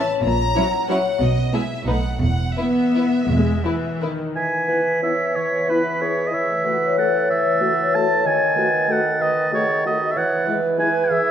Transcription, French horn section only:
4.68 B3 E4
5.02 B3 E4
5.69 B3 E4
6.02 B3 E4
6.65 A3 F#4
6.98 A3 F#4
7.61 A3 F#4
7.95 A3 F#4
8.56 A3 F#4
8.88 A3 F#4
9.52 A3 F#4
9.85 A3 F#4
10.47 G#3 E4
10.78 G#3 E4

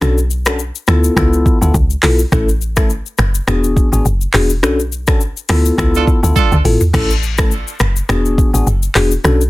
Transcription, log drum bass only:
0.01 B1
0.88 D2
1.17 C#2
1.62 D2
1.74 C#2
2.03 B1
2.32 A1
3.19 F#1
3.48 E1
3.92 G#1
4.05 F#1
4.34 E1
4.63 B1
5.50 D2
5.78 C#2
6.23 D2
6.52 C#2
6.65 G#1
6.94 A1
7.80 F#1
8.09 E1
8.54 G#1
8.67 F#1
8.96 E1
9.25 B1

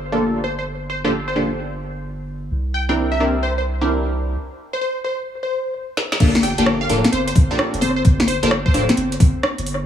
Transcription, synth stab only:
0.12 A#3 D4 F4 G4 A4
1.04 A#3 D4 F4 G4 A4
1.36 A#3 D4 F4 G4 A4
2.89 C4 D4 E4 G4 A#4
3.20 C4 D4 E4 G4 A#4
3.81 C4 D4 E4 G4 A#4
6.20 A#3 D4 F4 G4 A4
6.58 A#3 D4 F4 G4 A4
6.90 A#3 D4 F4 G4 A4
7.51 A#3 D4 F4 G4 A4
8.43 A#3 D4 F4 G4 A4
8.74 A#3 D4 F4 G4 A4

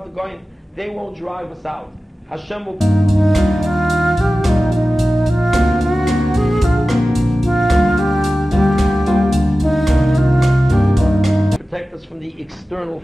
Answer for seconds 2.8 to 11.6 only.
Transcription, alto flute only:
Already playing: D#4
3.13 D#4
3.66 F4
4.21 G4
4.49 D#4
4.75 D#4
5.30 F4
5.83 F#4
6.37 G#4
6.64 F4
7.44 F4
7.99 G4
8.54 G4
9.63 D#4
10.18 F4
10.73 G4
10.99 D#4
11.27 D#4

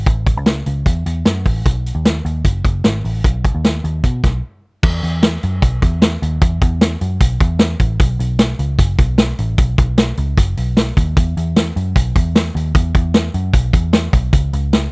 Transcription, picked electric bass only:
0.06 A1
0.37 C#2
0.66 C#2
0.86 E2
1.06 E2
1.26 F#2
1.46 A1
1.65 B1
1.95 D#2
2.25 D#2
2.45 F#1
2.65 F#1
2.85 G#1
3.04 A1
3.25 B1
3.55 D#2
3.84 D#2
4.04 B2
4.24 B1
4.83 E2
5.03 E2
5.44 F#2
5.62 B1
5.82 E2
6.22 D#2
6.42 E2
6.62 E2
7.01 F#2
7.21 B1
7.41 E2
7.80 A1
8.00 B1
8.19 B1
8.59 C#2
8.79 F#1
8.99 B1
9.39 A1
9.58 B1
9.78 B1
10.18 C#2
10.37 F#1
10.57 B1
10.97 D#2
11.17 E2
11.37 E2
11.76 F#2
11.96 B1
12.16 E2
12.55 D#2
12.75 E2
12.95 E2
13.34 F#2
13.54 B1
13.74 E2
14.13 B1
14.33 C#2
14.53 C#2

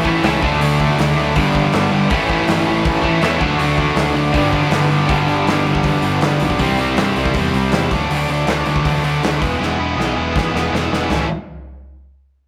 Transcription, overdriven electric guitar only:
0.04 A2 E3 A3
0.23 A2 E3 A3
0.42 D3 A3 D4
1.36 G2 D3 G3
2.09 A2 E3 A3
3.02 A2 E3 A3
3.21 A2 E3 A3
3.39 D3 A3 D4
4.32 G2 D3 G3
5.06 G2 D3 G3
6.59 C3 G3 C4

